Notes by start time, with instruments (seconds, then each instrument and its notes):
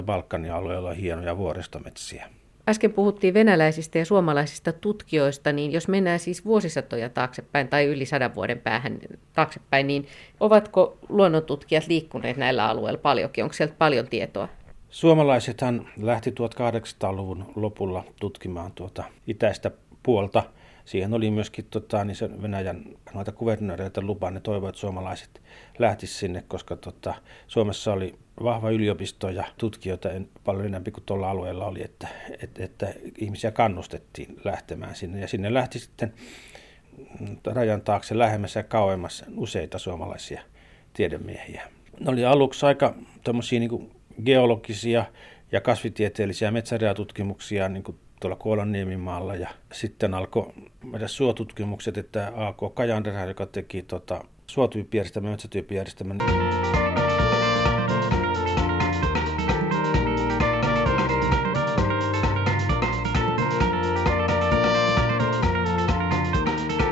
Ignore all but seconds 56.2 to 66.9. Already playing: nylon-string guitar A#2 A#3 F4 A#4, trombone F3, trumpet A#4
56.27 upright bass F2, nylon-string guitar D4, clean electric guitar A#4, kick, cross-stick, closed hi-hat, high conga, low agogo
56.40 clean electric guitar A4
56.51 muted nylon-string guitar stroke, closed hi-hat
56.63 clean electric guitar G4, closed hi-hat
56.74 nylon-string guitar F2 D4, trombone A#3, clean electric guitar F4, trumpet D5, kick, cross-stick, closed hi-hat, low agogo
56.86 clean electric guitar A4
56.91 trombone C4, trumpet D#5
56.96 trombone A#3, nylon-string guitar F4, clean electric guitar A#4, trumpet D5, cross-stick, closed hi-hat, low conga, low agogo
57.08 clean electric guitar A4, closed hi-hat
57.18 upright bass A#1, nylon-string guitar A#2 D4 F4 A4, clean electric guitar A#4, kick, closed hi-hat
57.32 cross-stick, high conga, low agogo
57.42 nylon-string guitar F4, clean electric guitar C5, closed hi-hat
57.55 closed hi-hat, high conga
57.65 upright bass A#2, clean electric guitar A#4, kick, cross-stick, closed hi-hat, low agogo
57.78 clean electric guitar C5, high conga
57.88 trombone A3, nylon-string guitar A#3 F4, clean electric guitar A#4, trumpet C5, closed hi-hat, high conga, low conga
58.02 closed hi-hat
58.11 upright bass F2, trombone F3, nylon-string guitar D4, trumpet A#4, muted clean electric guitar stroke, kick, cross-stick, closed hi-hat, high conga, low agogo
58.24 clean electric guitar A#4
58.34 trombone F3, nylon-string guitar F4, trumpet A4, closed hi-hat
58.46 clean electric guitar A4, closed hi-hat
58.57 nylon-string guitar F2 D4, trombone D3, trumpet F4, kick, cross-stick, closed hi-hat, low agogo
58.69 clean electric guitar A#4
58.80 nylon-string guitar D4, clean electric guitar F4, cross-stick, closed hi-hat, low conga, low agogo
58.93 closed hi-hat
59.03 upright bass D#2, nylon-string guitar D#3 G4 A#4, clean electric guitar C5, kick, closed hi-hat
59.15 clean electric guitar A#4, cross-stick, high conga, low agogo
59.26 nylon-string guitar A#4, closed hi-hat
59.38 clean electric guitar A4, closed hi-hat, high conga
59.48 upright bass D#3, trombone F3, clean electric guitar G4, nylon-string guitar G4, trumpet A4, kick, cross-stick, closed hi-hat, low agogo
59.61 high conga
59.71 trombone G3, nylon-string guitar D#4 G4, trumpet A#4, clean electric guitar C5, closed hi-hat, high conga
59.84 closed hi-hat
59.94 upright bass A#1, nylon-string guitar G4, clean electric guitar A#4, kick, cross-stick, closed hi-hat, high conga, low agogo
60.07 clean electric guitar A4
60.17 nylon-string guitar G4, closed hi-hat
60.30 clean electric guitar G4, closed hi-hat
60.40 nylon-string guitar A#2, trombone A#3, clean electric guitar F4, trumpet D5, kick, cross-stick, closed hi-hat, low agogo
60.53 clean electric guitar A4
60.63 trombone A#3, clean electric guitar A#4, nylon-string guitar A#4, trumpet D5, cross-stick, closed hi-hat, low conga, low agogo
60.75 clean electric guitar A4, closed hi-hat
60.86 upright bass C2, nylon-string guitar C3 D#4 G4 A#4, trombone G3, clean electric guitar A#4, trumpet C5, kick, closed hi-hat
60.98 cross-stick, high conga, low agogo
61.08 trombone G3, nylon-string guitar G4, trumpet A#4, clean electric guitar C5, closed hi-hat
61.22 closed hi-hat, high conga, low conga
61.31 upright bass C3, nylon-string guitar D#4, clean electric guitar A#4, kick, cross-stick, closed hi-hat, low agogo
61.45 clean electric guitar C5, high conga
61.54 nylon-string guitar D#3 G4, trombone A#3, clean electric guitar A#4, trumpet D5, closed hi-hat, high conga, low conga
61.67 closed hi-hat
61.78 upright bass G2, trombone G3, nylon-string guitar D#4, trumpet C5, muted clean electric guitar stroke, kick, cross-stick, closed hi-hat, high conga, low agogo
61.90 clean electric guitar A#4
62.01 nylon-string guitar G4, closed hi-hat
62.13 clean electric guitar A4, closed hi-hat
62.23 nylon-string guitar C3 D#4, kick, cross-stick, closed hi-hat, low agogo
62.36 clean electric guitar A#4
62.46 clean electric guitar F4, nylon-string guitar G4, cross-stick, closed hi-hat, low conga, low agogo
62.59 closed hi-hat
62.69 upright bass A#1, nylon-string guitar D4 F4 A#4, clean electric guitar D5, muted nylon-string guitar stroke, kick, closed hi-hat
62.82 clean electric guitar C5, cross-stick, high conga, low agogo
62.93 nylon-string guitar F4, closed hi-hat
63.05 clean electric guitar A#4, closed hi-hat, high conga
63.15 upright bass A#2, trombone F3, nylon-string guitar D4, clean electric guitar A4, trumpet A4, kick, cross-stick, closed hi-hat, low agogo
63.28 high conga
63.38 trombone F3, nylon-string guitar A#3 F4, trumpet A#4, clean electric guitar C5, closed hi-hat, high conga, low conga
63.50 closed hi-hat
63.60 upright bass F2, nylon-string guitar D4, clean electric guitar A#4, kick, cross-stick, closed hi-hat, high conga, low agogo
63.73 clean electric guitar A4
63.83 nylon-string guitar F4, closed hi-hat
63.96 clean electric guitar G4, closed hi-hat
64.06 nylon-string guitar F2 D4, trombone A#3, clean electric guitar F4, trumpet D5, kick, cross-stick, closed hi-hat, low agogo
64.19 clean electric guitar A4
64.28 trombone A#3, nylon-string guitar F4, clean electric guitar A#4, trumpet D5, cross-stick, closed hi-hat, low conga, low agogo
64.41 clean electric guitar A4, closed hi-hat
64.51 upright bass A#1, nylon-string guitar A#2 D4 F4 A4, clean electric guitar A#4, kick, closed hi-hat
64.64 cross-stick, high conga, low agogo
64.74 nylon-string guitar F4, clean electric guitar C5, closed hi-hat
64.87 closed hi-hat, high conga
64.97 upright bass A#2, nylon-string guitar D4, clean electric guitar A#4, kick, cross-stick, closed hi-hat, low agogo
65.09 clean electric guitar C5, high conga
65.19 trombone A3, nylon-string guitar A#3, clean electric guitar A#4, trumpet C5, closed hi-hat, high conga, low conga
65.32 closed hi-hat
65.42 upright bass F2, trombone F3, trumpet A#4, muted clean electric guitar stroke, muted nylon-string guitar stroke, kick, cross-stick, closed hi-hat, high conga, low agogo
65.55 clean electric guitar A#4
65.65 trombone F3, nylon-string guitar F4, trumpet A4, closed hi-hat
65.78 clean electric guitar A4, closed hi-hat
65.88 nylon-string guitar F2 D4, trombone D3, trumpet F4, kick, cross-stick, closed hi-hat, low agogo
66.00 clean electric guitar A#4
66.11 nylon-string guitar D4, clean electric guitar F4, cross-stick, closed hi-hat, low conga, low agogo
66.24 closed hi-hat
66.33 upright bass D#2, nylon-string guitar D#3 G4 A#4, clean electric guitar C5, kick, closed hi-hat
66.46 clean electric guitar A#4, cross-stick, high conga, low agogo
66.57 nylon-string guitar A#4, closed hi-hat
66.69 clean electric guitar A4, closed hi-hat, high conga
66.79 upright bass D#3, trombone F3, clean electric guitar G4, nylon-string guitar G4, trumpet A4, kick, cross-stick, closed hi-hat, low agogo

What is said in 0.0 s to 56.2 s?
Balkanin alueella on hienoja vuoristometsiä. Äsken puhuttiin venäläisistä ja suomalaisista tutkijoista, niin jos mennään siis vuosisatoja taaksepäin tai yli sadan vuoden päähän taaksepäin, niin ovatko luonnontutkijat liikkuneet näillä alueilla paljonkin? Onko sieltä paljon tietoa? Suomalaisethan lähti 1800-luvun lopulla tutkimaan tuota itäistä puolta. Siihen oli myöskin tota, niin se Venäjän noita kuvernööreiltä lupa, ne toivoivat, että suomalaiset lähtisivät sinne, koska tota, Suomessa oli vahva yliopisto ja tutkijoita en, paljon enemmän kuin tuolla alueella oli, että, että, että ihmisiä kannustettiin lähtemään sinne. Ja sinne lähti sitten rajan taakse lähemmässä ja kauemmas useita suomalaisia tiedemiehiä. Ne oli aluksi aika niin geologisia ja kasvitieteellisiä metsäreatutkimuksia niin kuin tuolla Kuolanniemimaalla ja sitten alkoi meidän suotutkimukset, että A.K. Kajanderä, joka teki tota, suotyyppijärjestelmän, metsätyyppijärjestelmän